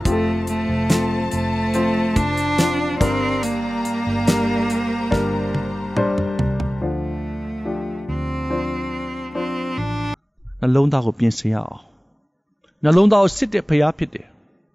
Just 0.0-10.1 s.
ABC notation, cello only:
X:1
M:4/4
L:1/8
Q:1/4=71
K:Dm
V:1 name="Cello"
A, A,2 A,2 D2 C | B,6 z2 | A,3 C3 C D |]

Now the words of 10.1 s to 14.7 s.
နှလုံးသားကိုပြင်ဆင်ရအောင်နှလုံးသားကိုစစ်တဲ့ဖရားဖြစ်တယ်